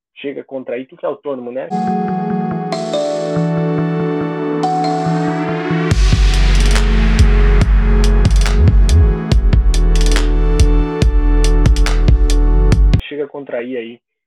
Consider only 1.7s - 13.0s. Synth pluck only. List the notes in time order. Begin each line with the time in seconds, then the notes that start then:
Already playing: F#3
1.87 F#3
2.08 F#3
2.30 F#3
2.51 E3
3.36 E3
3.57 E3
3.78 E3
4.00 E3
4.21 E3
5.06 E3
5.27 E3
5.48 E3
5.70 E3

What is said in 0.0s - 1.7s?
chega a contrair, tu que é autônomo, né?